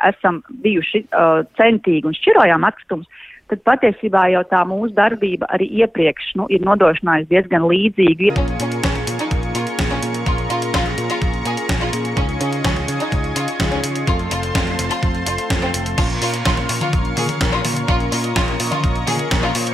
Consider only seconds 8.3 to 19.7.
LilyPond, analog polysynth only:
\new Staff \with { instrumentName = "Analog polysynth" } { \time 4/4 \key bes \minor \tempo 4 = 126 <bes des' aes'>2. <bes des' f' aes'>4 | <bes des' f' aes'>2.~ <bes des' f' aes'>8 <bes des' f' aes'>8 | <des' ees' f' aes'>2. <des' ees' f' aes'>4 | <a c' a'>2.~ <a c' a'>8 <a c' f' a'>8 |
<bes des' f' bes'>2. <bes des' f' bes'>4 | <bes des' f' bes'>2~ <bes des' f' bes'>8. <bes des' f' bes'>8. <bes des' f' c''>8 | }